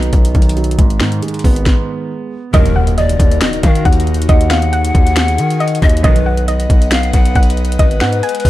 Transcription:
Already playing: 808-style bass B1, grand piano B2 D#3 F#3 B3 D#4
0.03 closed hi-hat
0.13 808-style bass B1, grand piano B2, kick, closed hi-hat
0.25 closed hi-hat
0.35 808-style bass B1, grand piano D#3, kick, closed hi-hat
0.42 closed hi-hat
0.49 closed hi-hat
0.57 grand piano F#3, closed hi-hat
0.64 closed hi-hat
0.71 closed hi-hat
0.79 808-style bass G#1, grand piano G#2, kick, closed hi-hat
0.90 closed hi-hat
1.00 808-style bass G#2, grand piano D#3, finger snap, snare
1.12 closed hi-hat
1.22 grand piano G#3, closed hi-hat
1.28 closed hi-hat
1.34 closed hi-hat
1.39 closed hi-hat
1.44 808-style bass G#1, grand piano B3, kick, open hi-hat
1.56 closed hi-hat
1.66 kick, snare
2.54 string section A#1 F#2 D#3, 808-style bass D#2, analog synth pad D#3 D#4 F#4 A#4, pan flute A#4, synth pluck D#5, kick, closed hi-hat, impact
2.66 closed hi-hat
2.76 synth pluck F#5
2.87 closed hi-hat
2.98 pan flute D5, synth pluck D#5, closed hi-hat
3.09 closed hi-hat
3.20 808-style bass D#2, kick, closed hi-hat
3.31 closed hi-hat
3.41 pan flute D#5, finger snap, snare, closed hi-hat
3.53 closed hi-hat
3.63 808-style bass D#3, pan flute F5, kick, closed hi-hat
3.75 closed hi-hat
3.85 808-style bass D#2, synth pluck F#5, kick, closed hi-hat
3.93 closed hi-hat
4.00 closed hi-hat
4.07 closed hi-hat
4.14 closed hi-hat
4.22 closed hi-hat
4.29 808-style bass D#2, analog synth pad G#4, synth pluck D#5, pan flute F#5, kick, closed hi-hat
4.41 closed hi-hat
4.50 synth pluck F5, finger snap, snare
4.62 closed hi-hat
4.73 synth pluck F#5, closed hi-hat
4.85 closed hi-hat
4.95 808-style bass D#2, kick, closed hi-hat
5.07 closed hi-hat
5.16 finger snap, snare, closed hi-hat
5.28 closed hi-hat
5.38 808-style bass D#3, closed hi-hat
5.50 closed hi-hat
5.60 synth pluck D#5, closed hi-hat
5.68 closed hi-hat
5.75 closed hi-hat
5.82 808-style bass D#2, pan flute D#5, kick, closed hi-hat
5.89 closed hi-hat
5.97 closed hi-hat
6.04 string section B1 F#2 D#3, 808-style bass B1, analog synth pad B3 B4 D#5 F#5, pan flute B4, synth pluck D#5, kick, closed hi-hat
6.16 closed hi-hat
6.26 synth pluck F#5
6.37 closed hi-hat
6.48 synth pluck D#5, pan flute D#5, closed hi-hat
6.60 closed hi-hat
6.70 808-style bass B1, kick, closed hi-hat
6.82 closed hi-hat
6.91 pan flute F5, finger snap, snare, closed hi-hat
7.03 closed hi-hat
7.13 808-style bass B1, pan flute F#5, kick, closed hi-hat
7.25 closed hi-hat
7.35 808-style bass B1, synth pluck F#5, kick, closed hi-hat
7.43 closed hi-hat
7.50 closed hi-hat
7.57 closed hi-hat
7.65 closed hi-hat
7.72 closed hi-hat
7.79 808-style bass G#1, analog synth pad G#3 G#4, pan flute B4, synth pluck D#5, kick, closed hi-hat
7.91 closed hi-hat
8.00 808-style bass G#2, synth pluck F#5, finger snap, snare
8.13 closed hi-hat
8.23 synth pluck G#5, closed hi-hat
8.29 closed hi-hat
8.35 closed hi-hat
8.40 closed hi-hat
8.45 808-style bass G#1, kick, open hi-hat

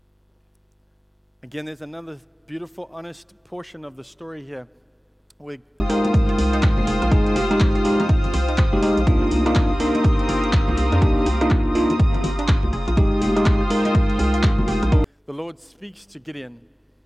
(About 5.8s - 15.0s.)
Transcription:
Already playing: fm bass F1, string section F4 C5, analog synth pad F5 G5 C6 D#6, violin section D#6
5.89 tine electric piano G#3 D#4 A#4, synth arpeggio sound G4, open hi-hat
6.05 closed hi-hat, high conga
6.14 kick, closed hi-hat
6.29 synth arpeggio sound F4, closed hi-hat
6.38 fm bass C2, open hi-hat
6.53 synth arpeggio sound D#4, closed hi-hat
6.63 kick, clap, closed hi-hat
6.77 fm bass F1, high conga, low conga
6.87 fm bass F1, synth arpeggio sound G#4, analog synth pad F6, open hi-hat
7.02 fm bass A#1, synth arpeggio sound F4, cross-stick, closed hi-hat
7.12 fm bass F1, tine electric piano G#3 D#4 G#4, synth arpeggio sound G#4, kick, closed hi-hat
7.27 closed hi-hat
7.36 fm bass F1, synth arpeggio sound G4, open hi-hat, high conga
7.51 tine electric piano G#3 D#4 G4, cross-stick, closed hi-hat
7.60 kick, clap, closed hi-hat
7.75 synth arpeggio sound F4, closed hi-hat
7.85 tine electric piano G#3 D#4 G4, open hi-hat
8.00 synth arpeggio sound D#4, closed hi-hat, high conga, low conga
8.09 synth arpeggio sound D#4, kick, closed hi-hat
8.24 closed hi-hat, low conga
8.34 fm bass C2, synth arpeggio sound C5, open hi-hat, low conga
8.48 synth arpeggio sound D#4, closed hi-hat
8.58 synth arpeggio sound C5, kick, clap, closed hi-hat
8.73 fm bass F1, tine electric piano G#3 D#4 G4, high conga
8.82 tine electric piano G#3 D#4 G4, synth arpeggio sound C5, open hi-hat
8.97 fm bass A#1, closed hi-hat
9.07 fm bass C2, tine electric piano A#3 D4 D#4 F4, string section C4, analog synth pad F5 A#5 C6 D#6, kick, closed hi-hat
9.14 string section G4
9.22 synth arpeggio sound F4
9.31 fm bass C2, open hi-hat, high conga
9.46 tine electric piano A#3 D4 D#4 F4, synth arpeggio sound D4, cross-stick, closed hi-hat
9.55 synth arpeggio sound D4, kick, clap, closed hi-hat
9.80 tine electric piano A#3 D4 D#4 A#4, synth arpeggio sound G4, open hi-hat
9.95 synth arpeggio sound D#4, closed hi-hat, high conga
10.04 synth arpeggio sound G4, kick, closed hi-hat
10.19 closed hi-hat
10.29 fm bass G1, synth arpeggio sound F4, open hi-hat
10.44 closed hi-hat
10.53 kick, clap, closed hi-hat
10.68 fm bass C2, synth arpeggio sound F4, high conga, low conga
10.78 fm bass C2, open hi-hat
10.92 fm bass F2, synth arpeggio sound D4, cross-stick, closed hi-hat
11.02 fm bass C2, tine electric piano A#3 D4 D#4 G4, synth arpeggio sound D4, kick, closed hi-hat
11.26 fm bass C2, synth arpeggio sound G4, open hi-hat, high conga
11.41 tine electric piano A#3 D4 D#4 F4, synth arpeggio sound D#4, cross-stick, closed hi-hat
11.51 synth arpeggio sound G4, kick, clap, closed hi-hat
11.75 tine electric piano A#3 D4 D#4 F4, synth arpeggio sound F4, open hi-hat
11.90 closed hi-hat, high conga, low conga
12.00 kick, closed hi-hat
12.14 synth arpeggio sound F4, closed hi-hat, low conga
12.23 fm bass G1, open hi-hat, low conga
12.39 synth arpeggio sound D4, closed hi-hat
12.48 synth arpeggio sound D4, kick, clap, closed hi-hat
12.63 fm bass C2, high conga
12.73 fm bass F1, string section F4, synth arpeggio sound G#4, analog synth pad F5 G5 C6 D#6, open hi-hat
12.88 fm bass A#1, synth arpeggio sound F4, closed hi-hat
12.97 fm bass F1, tine electric piano G#3 D#4 G4, synth arpeggio sound G#4, kick, closed hi-hat
13.09 string section C5
13.21 fm bass F1, synth arpeggio sound G4, open hi-hat, high conga
13.36 tine electric piano G#3 D#4 G4, cross-stick, closed hi-hat
13.46 kick, clap, closed hi-hat
13.61 synth arpeggio sound G4
13.70 tine electric piano G#3 D#4 A#4, open hi-hat
13.85 synth arpeggio sound D#4, closed hi-hat, high conga
13.95 synth arpeggio sound D#4, kick, closed hi-hat
14.09 closed hi-hat
14.19 fm bass C2, synth arpeggio sound G#4, open hi-hat
14.34 synth arpeggio sound F4, closed hi-hat
14.43 synth arpeggio sound G#4, kick, clap, closed hi-hat
14.58 fm bass F1, high conga, low conga
14.68 fm bass F1, synth arpeggio sound G4, open hi-hat
14.83 fm bass A#1, cross-stick, closed hi-hat
14.92 fm bass D#1, string section D#3, tine electric piano D4 D#4 A#4, analog synth pad F5 G5 A#5 D#6, kick, closed hi-hat

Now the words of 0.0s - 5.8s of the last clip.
Again, there's another beautiful, honest portion of the story here where